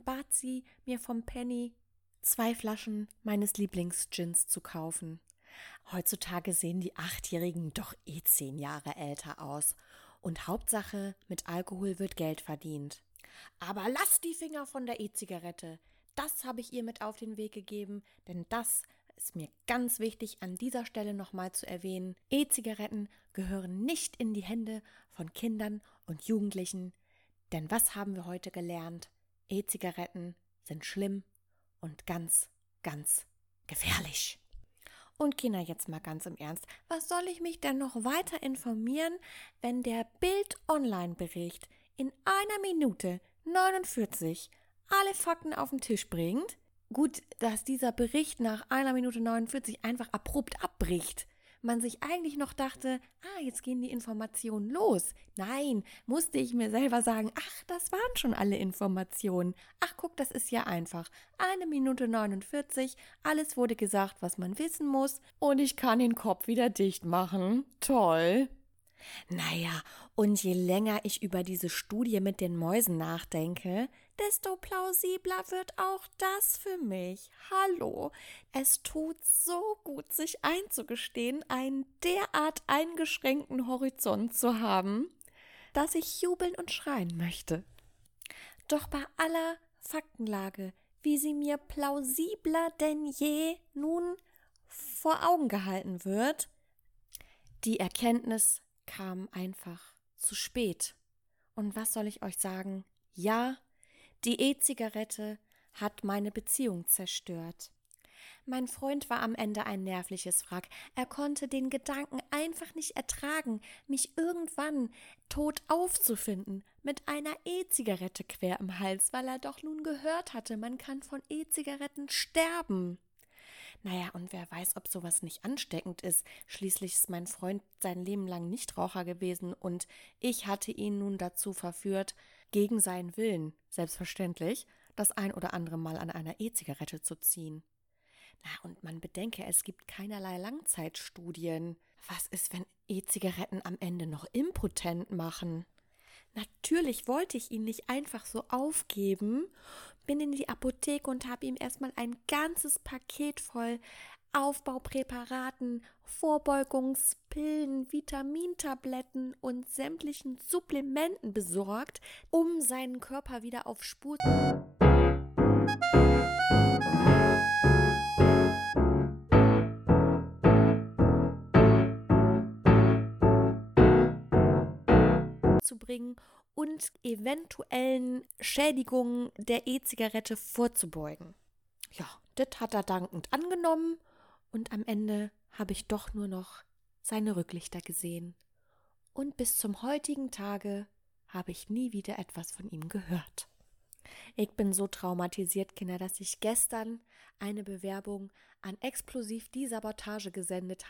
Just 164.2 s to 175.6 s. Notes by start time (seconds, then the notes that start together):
Already playing: F#5
164.24 F#1 F#2 D3 B3 C#4 F#4
164.81 C#2 C#3 F3 B3 C#4 G#4
165.37 G#1 G#2 F3 B3 C#4 G#4
165.68 G#5
165.82 F5
165.93 C#2 C#3 F3 B3 C#4 G#4
166.39 F#5
166.50 G#1 G#2 F3 B3 C#4 G#4
166.81 G#5
166.85 D#2
166.93 E2
167.00 F2
167.06 F#1 F#2 F#3 A3 C#4 G#4
167.62 C#2 C#3 F#3 A3 C#4 G#4
168.18 F#1 F#2 F#3 A3 C#4 G#4
168.75 C#2 C#3 F#3 A3 C#4 G#4
169.31 A1 A2 E3 B3 C#4 A4
169.88 E1 E2 E3 B3 C#4 A4
170.44 A1 A2 E3 B3 C#4 A4
170.99 E1 E2 E3 B3 C#4 A4
171.54 A1 A2 F#3 A3 C#4 A4
172.09 A1 A2 F#3 A3 C#4 A4
172.66 A1 A2 F#3 A3 C#4 A4
173.21 A1 A2 F#3 A3 C#4 A4
173.77 B1 B2 D#3 A3 B3 F#4
174.32 F#1 F#2 D#3 A3 B3 F#4
174.88 B1 B2 D#3 A3 B3 F#4
175.43 F#1 F#2 D#3 A3 B3 F#4